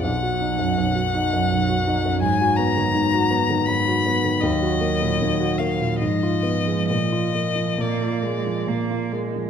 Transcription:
X:1
M:3/4
L:1/16
Q:1/4=78
K:Ebm
V:1 name="Violin"
^f12 | a2 b6 c'4 | e6 f2 e4 | e4 =d6 z2 |]
V:2 name="Grand piano"
=B,,, ^F ^D ^F,, B,,, F D F,, B,,, F D F,, | A,, G C E, A,, G C E, A,, G C E, | E,, G B, B,, E,, G B, B,, A,, F C A, | B,, F B, F, B,, F B, F, B,, F B, F, |]
V:3 name="Cello" clef=bass
^F,12- | ^F,12 | G,8 F,4- | F,4 B,2 A,2 B,2 A,2 |]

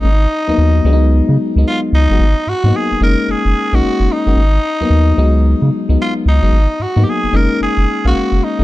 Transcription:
X:1
M:4/4
L:1/16
Q:"Swing 16ths" 1/4=111
K:G#dor
V:1 name="Tenor saxophone"
D8- D2 z2 E2 D2- | D2 F2 G2 A2 G3 F3 D2- | D8- D2 z2 E2 D2- | D2 F3/2 =G/2 ^G2 A2 G3 F3 D2 |]
V:2 name="FM electric piano"
z3 [F,A,B,D]3 [F,G,B,=D^D]4- [F,G,B,=D^D] [F,G,B,D]4 [F,G,B,F] | z3 [F,A,B,D]3 [G,A,CD]4- [G,A,CD] [G,A,CD]4 [G,A,CF] | z3 [F,A,B,D]3 [F,G,B,D]4- [F,G,B,D] [F,G,B,D]4 [F,G,B,D] | z3 [F,A,B,D]3 [G,A,CD]4- [G,A,CD] [G,A,Ce]4 [G,A,CD] |]
V:3 name="Analog synth bass" clef=bass
G,,,2 z D,, D,,2 C,,3 C, z C,, z2 C,, =G,,, | G,,, z G,, G,, z F,,, F,,, z F,,, F,,, z A,,, F,,, F,,, z =G,,, | G,,,2 z D,, D,,2 C,,3 C, z C,, z2 C,, =G,,, | G,,, z G,, G,, z F,,, F,,, z F,,, F,,, z A,,, F,,, F,,, z =G,,, |]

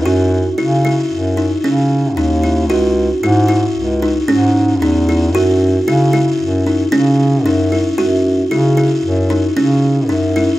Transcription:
X:1
M:5/4
L:1/8
Q:1/4=114
K:C#m
V:1 name="Kalimba"
F2 E E2 D C2 D E | F2 E E2 D C2 D E | F2 E E2 D C2 D E | F2 E E2 D C2 D E |]
V:2 name="Bass clarinet" clef=bass
F,,2 C,2 F,,2 C,2 D,,2 | C,,2 G,,2 C,,2 G,,2 E,,2 | F,,2 C,2 F,,2 C,2 F,,2 | F,,2 C,2 F,,2 C,2 F,,2 |]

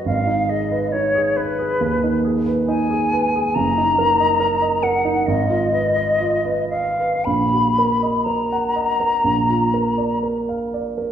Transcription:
X:1
M:4/4
L:1/16
Q:1/4=68
K:Ebm
V:1 name="Flute"
f2 e2 d2 c4 z2 a4 | b6 g2 e6 f2 | c'4 b8 z4 |]
V:2 name="Grand piano"
A,,, E A c E A c A E,, E A c E A c A | G,,, E B e B e B E A,,, F c e F c e c | B,,, G B e B g e B B,,, F B =d B f d B |]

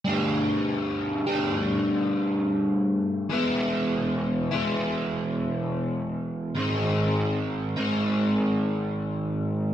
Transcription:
X:1
M:4/4
L:1/8
Q:1/4=74
K:Edor
V:1 name="Overdriven electric guitar"
[G,A,DG]3 [G,A,DG]4- [G,A,DG] | [E,^G,B,E]3 [E,G,B,E]4- [E,G,B,E] | [_A,,_E,_A,=C_E]3 [A,,E,A,CE]4- [A,,E,A,CE] |]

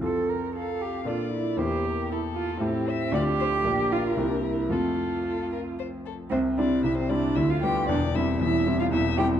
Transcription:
X:1
M:3/4
L:1/16
Q:1/4=115
K:F
V:1 name="Violin"
z4 f4 d4 | c2 B2 A4 G2 e2 | d2 c2 B8 | A4 A2 B2 c2 A2 |
[K:C] c2 d2 e c d2 e f g2 | d2 e2 e3 f e2 g2 |]
V:2 name="Cello"
A2 B2 A2 G2 F2 E2 | G4 E2 F2 C4 | G6 F2 E D E2 | F8 z4 |
[K:C] C2 D2 E C D2 E F G2 | D2 E2 E3 F E2 G2 |]
V:3 name="Grand piano"
[F,,CFA]8 [B,,B,DA]4 | [E,,B,EG]8 [A,,A,EG]4 | [D,,A,DF]4 [B,,,B,DG]4 [C,,B,CG]4 | [F,,A,CF]12 |
[K:C] [C,,C,]2 [G,CE]2 [C,,C,]2 [G,CE]2 [D,,D,]2 [G,B,F]2 | [E,,,E,,]2 [G,CE]2 [E,,,E,,]2 [G,CE]2 [E,,,E,,]2 [G,CE]2 |]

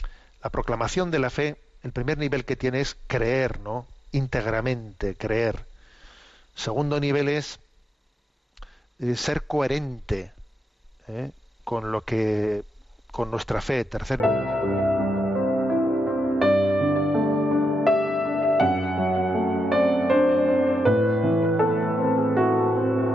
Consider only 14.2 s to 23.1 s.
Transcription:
X:1
M:3/4
L:1/8
Q:1/4=81
K:G
V:1 name="Upright piano"
e4- e z | d4 e2 | f3 d c2 | B2 A2 F2 |]
V:2 name="Upright piano"
C,, G,, G, C E C | G,, D, A, D G D | F,, F, A, C D C | A,, E, B, C E C |]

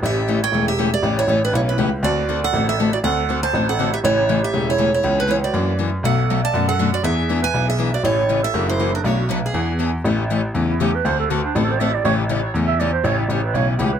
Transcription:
X:1
M:4/4
L:1/8
Q:"Swing" 1/4=240
K:Amix
V:1 name="Steel-string acoustic guitar"
e3 g2 e2 d- | d c2 B c B2 z | d3 f2 e2 d | f3 a2 f2 e |
c3 e2 c2 c- | c B c d3 z2 | f3 a2 f2 d | e3 ^g2 e2 d |
c3 e2 =c2 ^A | c2 B ^G4 z | z8 | z8 |
z8 | z8 |]
V:2 name="Clarinet"
G3 c2 G2 G- | G E2 D E E2 z | F3 A2 A2 F | A3 =c2 A2 G |
E3 G2 E2 E- | E D E F3 z2 | A3 d2 A2 F | ^G3 B2 G2 F |
E3 A2 E2 D | F2 D B,4 z | z4 z E G B | =c A F D (3E A c e d |
c z4 e d =c | c E G B c E G B |]
V:3 name="Steel-string acoustic guitar"
[C,E,A,CG] z [C,E,A,CG] z [C,E,A,CG] z [C,E,A,CG] z | [C,E,A,CG] z [C,E,A,CG] z [C,E,A,CG] z [C,E,A,CG] z | [D,A,=CFA] z [D,A,CFA] z [D,A,CFA] z [D,A,CFA] z | [D,A,=CFA] z [D,A,CFA] z [D,A,CFA] z [D,A,CFA] z |
[C,E,A,CG] z [C,E,A,CG] z [C,E,A,CG] z [C,E,A,CG] z | [C,E,B,C^G] z [C,E,B,CG] z [E,^A,DF] z [E,A,DF] z | [B,,F,A,DF] z [B,,F,A,DF] z [B,,F,A,DF] z [B,,F,A,DF] z | [E,B,D^G] z [E,B,DG] z [E,B,DG] z [E,B,DG] z |
[C,E,A,CG] z [C,E,A,CG] z [E,^A,DF] z [E,A,DF] z | [B,,F,A,DF] z [B,,F,A,DF] z [E,B,D^G] z [E,B,DG] z | [C,E,A,CG] z [C,E,A,CG] z [C,E,A,CG] z [C,E,A,CG] z | [D,A,=CFA] z [D,A,CFA] z [D,A,CFA] z [D,A,CFA] z |
[C,E,A,CG] z [C,E,A,CG] z [C,E,A,CG] z [C,E,A,CG] z | [C,E,A,CG] z [C,E,A,CG] z [C,E,A,CG] z [C,E,A,CG] z |]
V:4 name="Grand piano" clef=bass
A,,,4 E,,,4 | A,,,2 A,,,2 B,,,2 C,,2 | D,,4 A,,,4 | D,,4 A,,,4 |
A,,,4 E,,,4 | C,,4 F,,4 | B,,,4 F,,4 | E,,4 B,,,4 |
A,,,4 F,,,4 | B,,,4 E,,4 | A,,,4 E,,4 | D,,4 A,,,4 |
A,,,4 E,,4 | A,,,2 A,,,2 B,,,2 C,,2 |]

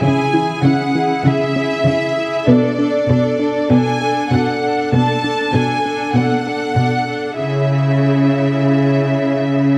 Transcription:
X:1
M:4/4
L:1/8
Q:1/4=98
K:C#phr
V:1 name="Violin section"
g2 f2 e4 | d4 g2 f2 | a2 g2 f4 | e8 |]
V:2 name="Viola section"
[EG] [EG] [EG] [EG] [EG] [EG] [EG] [EG] | [DA] [DA] [DA] [DA] [DA] [DA] [DA] [DA] | [DA] [DA] [DA] [DA] [DA] [DA] [DA] [DA] | [EG]8 |]
V:3 name="Synth arpeggio sound"
C, E, C E, C, C z2 | B, D A D B, A z2 | B, D A D B, A z2 | z8 |]
V:4 name="Cello section" clef=bass
C,2 C,2 C,2 C,2 | B,,2 B,,2 B,,2 B,,2 | B,,2 B,,2 B,,2 B,,2 | C,8 |]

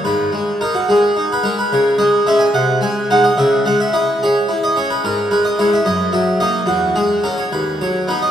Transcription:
X:1
M:6/8
L:1/16
Q:3/8=72
K:G#m
V:1 name="Harpsichord"
B4 A F G3 B A B | c2 d2 e g f2 g2 f d | e2 f e d2 c3 d c B | A2 B d c e d2 e2 d2 |
F2 G2 A c B2 c2 B d |]
V:2 name="Harpsichord" clef=bass
G,,2 G,2 D2 G,2 D2 G,2 | C,2 G,2 [G,C]2 ^B,,2 G,2 [G,D]2 | C,2 G,2 E2 G2 E2 C2 | G,,2 G,2 [G,E]2 F,,2 F,2 [A,D]2 |
E,,2 G,2 C2 D,,2 F,2 [B,D]2 |]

